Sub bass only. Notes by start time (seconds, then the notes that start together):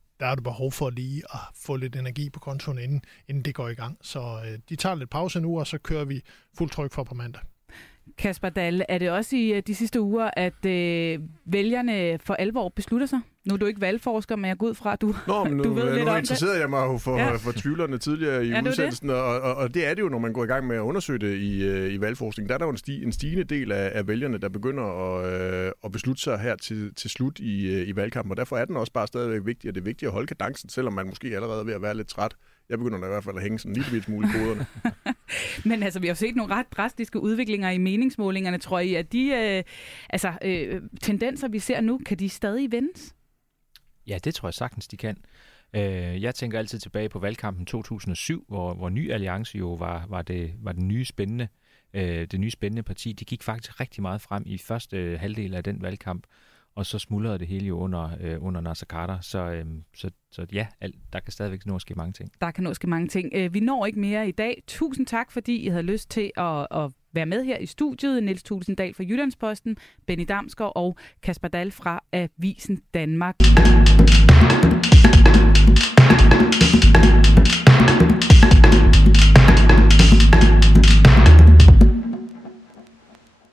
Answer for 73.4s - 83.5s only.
Already playing: G#1
74.29 D#2
75.13 G#1
76.19 G#1
76.82 G#1
78.51 G#1
78.85 G#1
78.93 G#1
81.05 A#1
81.26 D#2
81.68 G#1